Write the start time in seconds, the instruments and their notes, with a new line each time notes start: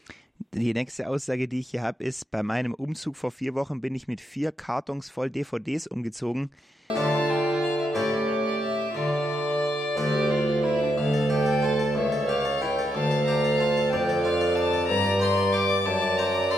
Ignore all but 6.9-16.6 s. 6.96 harpsichord D3 D4 F4 A4, bassoon D3, violin F4 A5
7.30 violin G5
7.62 violin F5
7.79 violin E5
7.94 harpsichord A2 C#4 G4 A4, bassoon A2, violin G4 D5
8.27 violin C#5
8.45 violin D5
8.61 violin E5
8.95 harpsichord D3, bassoon D3, violin F4 D5
9.97 harpsichord D2 D4 F4 A4, bassoon D2, violin G4
10.31 violin F4
10.64 violin E4 E5
10.82 violin D4
10.98 harpsichord D2, bassoon D2, violin A4 F5
11.14 harpsichord A4
11.30 harpsichord G4, violin G5
11.46 harpsichord A4
11.62 harpsichord F4, violin A5
11.79 harpsichord A4
11.95 harpsichord C#2, bassoon C#2, violin C#5 E5
12.12 harpsichord A4
12.28 harpsichord G4, violin F5
12.45 harpsichord A4
12.61 harpsichord E4, violin G5
12.79 harpsichord A4
12.94 harpsichord D2, bassoon D2, violin F5 A5
13.11 harpsichord A4
13.26 harpsichord G4, violin A#5
13.44 harpsichord A4
13.58 harpsichord F4, violin A5
13.77 harpsichord A4
13.90 bassoon F2, harpsichord F2 D5, violin D5 G5
14.09 harpsichord A4
14.23 harpsichord F4, violin F5
14.41 harpsichord A4
14.55 harpsichord D5, violin A5
14.73 harpsichord A4
14.88 harpsichord G2, bassoon G2, violin D5 A#5
15.05 harpsichord D5
15.21 harpsichord C5, violin C6
15.38 harpsichord D5
15.53 harpsichord G4, violin D6
15.70 harpsichord D5
15.86 harpsichord F#2, bassoon F#2, violin D5 A5
16.02 harpsichord D5
16.18 harpsichord C5, violin A#5
16.35 harpsichord D5
16.51 harpsichord A4, violin C6